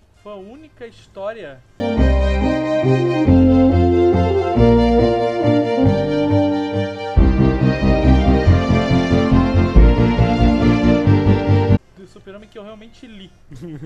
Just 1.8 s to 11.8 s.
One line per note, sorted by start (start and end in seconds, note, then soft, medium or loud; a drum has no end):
1.80 1.92 G2 soft
1.80 1.99 A#4 soft
1.80 1.99 D5 soft
1.80 1.96 G5 soft
1.89 2.00 A3 soft
1.98 2.35 C2 soft
1.98 2.35 C3 medium
1.98 2.42 G3 soft
1.98 2.21 C5 soft
1.98 2.19 D#5 soft
1.98 2.19 G5 soft
2.20 2.42 C5 soft
2.20 2.40 D#5 soft
2.20 2.42 G5 soft
2.42 2.78 C3 soft
2.42 2.85 D#4 soft
2.42 2.62 C5 soft
2.42 2.63 D#5 soft
2.42 2.64 G5 soft
2.63 2.85 C5 soft
2.63 2.85 D#5 soft
2.63 2.84 G5 soft
2.84 3.21 C3 soft
2.84 2.99 G4 medium
2.84 3.05 C5 soft
2.84 3.06 D#5 soft
2.84 3.06 G5 soft
2.97 3.13 F4 soft
3.06 3.28 C5 soft
3.06 3.28 D#5 soft
3.06 3.28 G5 soft
3.15 3.28 D#4 soft
3.27 3.64 F1 soft
3.27 3.64 F2 soft
3.27 3.70 C4 medium
3.27 3.48 A4 soft
3.27 3.48 C5 soft
3.27 3.49 F5 soft
3.49 3.70 A4 soft
3.49 3.69 C5 soft
3.49 3.71 F5 soft
3.70 4.07 F2 soft
3.70 4.14 F4 medium
3.70 3.92 A4 soft
3.70 3.90 C5 soft
3.70 3.92 F5 soft
3.91 4.13 A4 soft
3.91 4.12 C5 soft
3.91 4.13 F5 soft
4.13 4.50 F2 medium
4.13 4.28 A4 medium
4.13 4.34 A4 soft
4.13 4.33 C5 soft
4.13 4.34 F5 soft
4.30 4.43 G4 medium
4.34 4.56 A4 soft
4.34 4.56 C5 soft
4.34 4.56 F5 soft
4.41 4.56 F4 medium
4.55 4.92 A#1 medium
4.55 4.92 A#2 medium
4.55 4.98 A#3 medium
4.55 4.77 A#4 soft
4.55 4.76 D5 soft
4.55 4.76 F5 soft
4.77 4.99 A#4 soft
4.77 4.97 D5 soft
4.77 4.99 F5 soft
4.98 5.36 A#2 medium
4.98 5.43 F4 medium
4.98 5.20 A#4 soft
4.98 5.18 D5 soft
4.98 5.20 F5 soft
5.19 5.42 A#4 soft
5.19 5.40 D5 soft
5.19 5.41 F5 soft
5.41 5.79 A#2 soft
5.41 5.64 D4 medium
5.41 5.63 A#4 soft
5.41 5.63 D5 soft
5.41 5.62 F5 soft
5.63 5.74 A#3 soft
5.63 5.85 A#4 soft
5.63 5.84 D5 soft
5.63 5.85 F5 soft
5.77 5.87 C4 soft
5.84 6.22 G1 soft
5.84 6.23 G2 soft
5.84 6.73 D4 medium
5.84 6.07 A#4 soft
5.84 6.07 D5 soft
5.84 6.06 G5 soft
6.07 6.29 A#4 soft
6.07 6.28 D5 soft
6.07 6.27 G5 soft
6.29 6.67 G2 soft
6.29 6.49 A#4 soft
6.29 6.50 D5 soft
6.29 6.50 G5 soft
6.50 6.72 A#4 soft
6.50 6.72 D5 soft
6.50 6.73 G5 soft
6.73 7.11 G2 soft
6.73 6.94 A#4 soft
6.73 6.95 D5 soft
6.73 6.95 G5 soft
6.95 7.17 A#4 soft
6.95 7.17 D5 soft
6.95 7.17 G5 soft
7.17 7.25 C2 soft
7.17 7.26 C2 soft
7.17 7.27 C2 soft
7.17 7.38 D#3 soft
7.17 7.39 G3 soft
7.17 8.43 G3 medium
7.17 7.38 C4 soft
7.17 8.43 D#4 soft
7.17 7.58 G4 soft
7.17 7.38 G4 soft
7.17 taiko medium
7.39 7.48 C2 soft
7.39 7.47 C2 soft
7.39 7.48 C2 soft
7.39 7.60 D#3 soft
7.39 7.60 G3 soft
7.39 7.60 C4 soft
7.39 7.60 G4 soft
7.61 7.69 C2 soft
7.61 7.70 C2 soft
7.61 7.82 D#3 soft
7.61 7.82 G3 soft
7.61 7.82 C4 soft
7.61 7.82 G4 soft
7.61 8.03 D#5 medium
7.82 7.91 C2 soft
7.82 8.02 D#3 soft
7.82 8.03 G3 soft
7.82 8.02 C4 soft
7.82 8.03 G4 soft
7.82 taiko soft
8.04 8.12 C2 soft
8.04 8.13 C2 soft
8.04 8.24 D#3 soft
8.04 8.24 G3 soft
8.04 8.24 C4 soft
8.04 8.24 G4 soft
8.04 8.19 G5 medium
8.19 8.33 F5 medium
8.25 8.35 C2 soft
8.25 8.47 D#3 soft
8.25 8.47 G3 soft
8.25 8.47 C4 soft
8.25 8.47 G4 soft
8.33 8.47 D#5 medium
8.47 8.55 F1 soft
8.47 8.56 F1 medium
8.47 8.56 F2 medium
8.47 8.68 F3 soft
8.47 8.68 A3 soft
8.47 9.72 A3 medium
8.47 9.72 C4 medium
8.47 8.68 C4 soft
8.47 8.69 F4 soft
8.47 9.33 D5 medium
8.68 8.77 F1 medium
8.68 8.77 F1 soft
8.68 8.76 F2 soft
8.68 8.90 F3 soft
8.68 8.89 A3 soft
8.68 8.90 C4 soft
8.68 8.90 F4 soft
8.90 8.98 F1 soft
8.90 8.98 F2 soft
8.90 9.10 F3 soft
8.90 9.10 A3 soft
8.90 9.11 C4 soft
8.90 9.11 F4 soft
9.11 9.19 F1 soft
9.11 9.20 F1 soft
9.11 9.20 F2 soft
9.11 9.32 F3 soft
9.11 9.32 A3 soft
9.11 9.32 C4 soft
9.11 9.32 F4 soft
9.32 9.41 F1 medium
9.32 9.41 F2 soft
9.32 9.53 F3 soft
9.32 9.54 A3 soft
9.32 9.54 C4 soft
9.32 9.54 F4 soft
9.32 9.74 C5 medium
9.54 9.62 F1 soft
9.54 9.63 F1 soft
9.54 9.63 F2 medium
9.54 9.75 F3 soft
9.54 9.75 A3 soft
9.54 9.76 C4 soft
9.54 9.75 F4 soft
9.74 9.84 A#1 medium
9.74 9.84 A#2 medium
9.74 9.96 D3 soft
9.74 10.99 F3 medium
9.74 9.96 A#3 medium
9.74 11.77 D4 medium
9.74 9.95 D4 soft
9.74 9.96 F4 medium
9.74 10.18 A#4 medium
9.74 taiko medium
9.96 10.05 A#1 medium
9.96 10.05 A#1 soft
9.96 10.05 A#2 soft
9.96 10.16 D3 medium
9.96 10.17 A#3 soft
9.96 10.17 D4 soft
9.96 10.17 F4 soft
10.17 10.25 A#1 medium
10.17 10.26 A#1 medium
10.17 10.26 A#2 soft
10.17 10.38 D3 soft
10.17 10.38 A#3 soft
10.17 10.38 D4 soft
10.17 10.38 F4 soft
10.17 10.61 F5 medium
10.39 10.47 A#1 soft
10.39 10.48 A#1 soft
10.39 10.48 A#2 soft
10.39 10.59 D3 soft
10.39 10.59 A#3 soft
10.39 10.60 D4 soft
10.39 10.60 F4 soft
10.39 taiko soft
10.60 10.69 A#1 soft
10.60 10.69 A#1 medium
10.60 10.69 A#2 medium
10.60 10.81 D3 soft
10.60 10.81 A#3 soft
10.60 10.81 D4 soft
10.60 10.81 F4 soft
10.60 11.04 D5 medium
10.82 10.91 A#1 soft
10.82 10.92 A#1 soft
10.82 10.91 A#2 soft
10.82 11.03 D3 soft
10.82 11.03 A#3 soft
10.82 11.03 D4 soft
10.82 11.04 F4 soft
11.04 11.13 G1 soft
11.04 11.14 G1 soft
11.04 11.12 G2 soft
11.04 11.26 D3 soft
11.04 11.77 G3 soft
11.04 11.26 A#3 soft
11.04 11.25 D4 soft
11.04 11.25 G4 soft
11.04 11.77 A#4 soft
11.25 11.34 G1 soft
11.25 11.35 G1 soft
11.25 11.35 G2 soft
11.25 11.46 D3 soft
11.25 11.47 A#3 soft
11.25 11.45 D4 soft
11.25 11.45 G4 soft
11.46 11.56 G1 soft
11.46 11.57 G1 soft
11.46 11.55 G2 soft
11.46 11.69 D3 soft
11.46 11.69 A#3 soft
11.46 11.67 D4 soft
11.46 11.68 G4 soft
11.69 11.77 G1 soft
11.69 11.77 G2 soft
11.69 11.77 D3 soft
11.69 11.77 A#3 soft
11.69 11.77 D4 soft
11.69 11.77 G4 soft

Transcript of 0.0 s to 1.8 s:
foi a única história